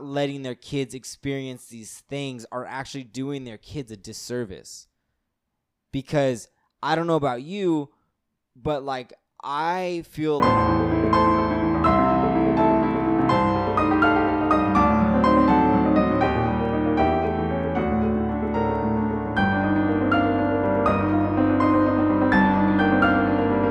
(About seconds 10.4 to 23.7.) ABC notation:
X:1
M:6/8
L:1/16
Q:3/8=82
K:Ador
V:1 name="Grand piano"
[cac']6 [cac']6 | [ec'e']6 [Aea]4 z2 | [K:Gm] [cac']4 [ee']2 [ff']4 [ee']2 | [dad']4 [cc']2 [A^fa]4 [Ee]2 |
[Geg]6 [G=eg]6 | [^Fd^f]6 [Bb]6 | [gg']6 [ff']6 | [ee']6 [cc']2 z4 |
[aa']4 [gg']2 [ff']6 |]
V:2 name="Grand piano"
A,,, E,, E, A, E A, A E A E E, E,, | C,, C, E, A, E A, E A, E A, E, C, | [K:Gm] C,, G,, G, A, E G A G A E G, G,, | D,, A,, ^F, C E C F, A,, F, E F, A,, |
E,, B,, G, B, E B, =E,, =E, A, E, ^C A, | D,, A,, A, A,, D A, A,, A, A,, D A, A,, | [G,,,G,,] D E D B, C D B, D B, G, B, | [G,,,G,,] E F E C D E C E C G, C |
[G,,,G,,] D E D B, C D B, D B, G, B, |]